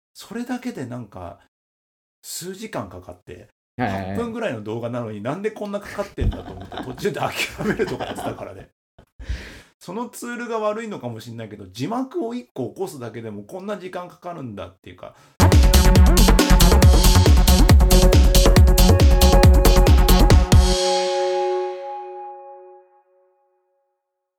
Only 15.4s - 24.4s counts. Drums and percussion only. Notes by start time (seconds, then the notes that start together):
15.41 closed hi-hat, cabasa
15.52 kick, snare, closed hi-hat, high bongo, cabasa
15.63 closed hi-hat, cabasa
15.74 open hi-hat, cabasa
15.85 closed hi-hat, cabasa
15.95 kick, closed hi-hat, high bongo, cabasa
16.06 closed hi-hat, cabasa
16.17 open hi-hat, cabasa
16.28 closed hi-hat, high bongo, cabasa
16.39 snare, closed hi-hat, cabasa
16.50 closed hi-hat, cabasa
16.60 open hi-hat, cabasa
16.72 closed hi-hat, high bongo, cabasa
16.82 kick, closed hi-hat, crash, cabasa
16.93 closed hi-hat, high bongo, cabasa
17.04 open hi-hat, cabasa
17.15 closed hi-hat, cabasa
17.26 kick, snare, closed hi-hat, high bongo, cabasa
17.37 closed hi-hat, cabasa
17.48 open hi-hat, cabasa
17.59 closed hi-hat, cabasa
17.69 kick, closed hi-hat, high bongo, cabasa
17.80 closed hi-hat, cabasa
17.91 open hi-hat, cabasa
18.02 closed hi-hat, cabasa
18.12 kick, snare, closed hi-hat, high bongo, cabasa
18.24 closed hi-hat, cabasa
18.35 open hi-hat, cabasa
18.45 closed hi-hat, high bongo, cabasa
18.56 kick, closed hi-hat, cabasa
18.67 closed hi-hat, cabasa
18.78 open hi-hat, cabasa
18.88 closed hi-hat, high bongo, cabasa
19.00 kick, snare, closed hi-hat, cabasa
19.11 closed hi-hat, cabasa
19.21 open hi-hat, cabasa
19.32 closed hi-hat, high bongo, cabasa
19.43 kick, closed hi-hat, cabasa
19.54 closed hi-hat, cabasa
19.65 open hi-hat, high bongo, cabasa
19.76 closed hi-hat, cabasa
19.87 kick, snare, closed hi-hat, cabasa
19.98 closed hi-hat, cabasa
20.09 open hi-hat, high bongo, cabasa
20.19 closed hi-hat, cabasa
20.30 kick, snare
20.52 kick, crash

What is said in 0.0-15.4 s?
それだけでなんか、数時間かかって、8分ぐらいの動画なのになんでこんなかかってんだと思って途中で諦 めるとかやってたからね。そのツールが悪いのかもしれないけど字幕を1個起こすだけでもこんな時間かかるんだっていうか